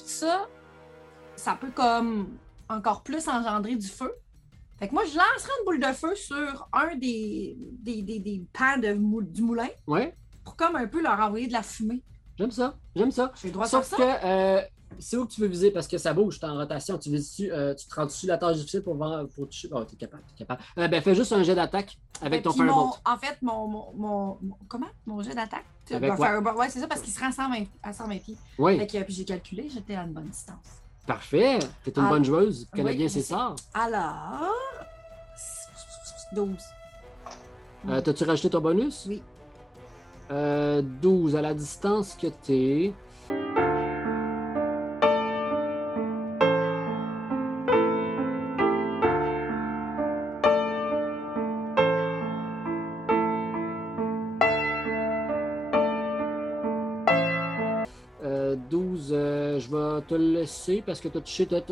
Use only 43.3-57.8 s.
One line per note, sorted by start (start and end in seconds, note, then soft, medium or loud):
43.30 43.53 F#2 medium
43.30 43.60 A3 soft
43.30 43.60 C#4 soft
43.30 43.54 D#4 medium
43.30 43.60 F#4 soft
43.30 43.56 G4 medium
43.56 46.37 D2 medium
43.56 44.99 F4 medium
43.56 45.01 A4 medium
44.05 44.84 A3 soft
44.55 45.31 D4 medium
45.02 45.77 A3 soft
45.02 46.36 A4 medium
45.02 46.40 D5 medium
45.51 46.23 D4 soft
45.96 46.41 A3 medium
46.41 49.01 A1 medium
46.41 47.62 A4 medium
46.41 47.66 C5 medium
46.87 47.56 A3 soft
47.30 48.00 C4 medium
47.68 47.74 B4 medium
47.72 48.43 A3 medium
47.72 48.56 E4 medium
47.72 48.60 A4 medium
48.18 48.87 C4 soft
48.58 49.04 A3 soft
48.58 49.01 E4 medium
48.58 49.03 G4 medium
49.02 51.74 D2 medium
49.02 50.41 F4 medium
49.02 50.44 A4 medium
49.49 50.26 A3 soft
49.98 50.72 D4 medium
50.44 51.17 A3 medium
50.44 51.74 A4 medium
50.44 51.77 D5 medium
50.91 51.61 D4 soft
51.36 51.79 A3 soft
51.77 54.39 A1 medium
51.77 53.06 A4 medium
51.77 53.09 C5 medium
52.21 52.92 A3 soft
52.66 53.08 E4 soft
53.09 53.81 A3 medium
53.09 53.52 E4 medium
53.09 53.98 A4 medium
53.54 54.25 E4 medium
53.98 54.42 A3 medium
54.41 57.05 D2 medium
54.41 55.70 A4 medium
54.41 55.74 E5 medium
54.85 55.56 A3 soft
55.29 56.00 D4 medium
55.73 56.45 A3 medium
55.73 57.05 A4 medium
55.73 57.08 D5 medium
56.19 56.91 D4 medium
56.63 57.09 A3 medium
57.07 57.85 A1 medium
57.07 57.85 C5 medium
57.07 57.85 E5 medium
57.58 57.85 A3 soft